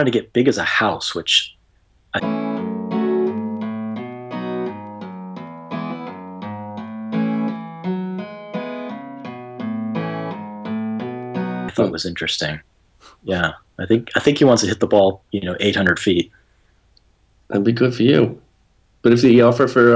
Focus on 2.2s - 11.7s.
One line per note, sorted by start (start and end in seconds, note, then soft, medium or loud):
2.20 2.53 E2 medium
2.20 2.55 E3 medium
2.20 2.55 A3 medium
2.20 2.55 C#4 loud
2.20 2.56 E4 loud
2.57 3.24 F#2 medium
2.91 3.25 F#3 medium
2.91 3.25 A3 medium
2.91 3.25 C#4 medium
2.91 3.25 F#4 medium
3.27 3.60 G#2 medium
3.61 3.95 A2 medium
3.96 4.64 B2 medium
4.31 4.65 F#3 medium
4.31 4.65 B3 medium
4.31 4.66 D#4 medium
4.31 4.66 F#4 loud
4.66 5.00 G#2 medium
5.01 5.35 F#2 medium
5.36 6.04 E2 medium
5.71 5.90 E3 medium
5.71 5.91 G#3 medium
5.71 5.91 B3 medium
5.71 5.89 E4 loud
5.90 6.07 B3 soft
5.90 6.06 E4 medium
6.07 6.41 F#2 medium
6.42 6.76 G#2 medium
6.77 7.45 A2 medium
7.12 7.46 E3 medium
7.12 7.47 A3 medium
7.12 7.47 C#4 medium
7.12 7.47 E4 loud
7.48 7.82 E3 medium
7.84 8.17 F#3 medium
8.18 8.52 G#3 medium
8.54 8.87 G#3 medium
8.54 8.88 B3 loud
8.54 8.88 E4 loud
8.89 9.23 C#3 medium
9.25 9.58 B2 loud
9.60 10.27 A2 medium
9.95 10.29 E3 medium
9.95 10.29 A3 medium
9.95 10.29 C#4 loud
9.95 10.29 E4 medium
10.31 10.64 G#2 medium
10.65 10.99 A2 loud
10.99 11.67 B2 loud
11.34 11.68 F#3 medium
11.34 11.68 B3 medium
11.34 11.68 D#4 loud
11.34 11.68 F#4 loud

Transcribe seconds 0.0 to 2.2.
to get big as a house, which I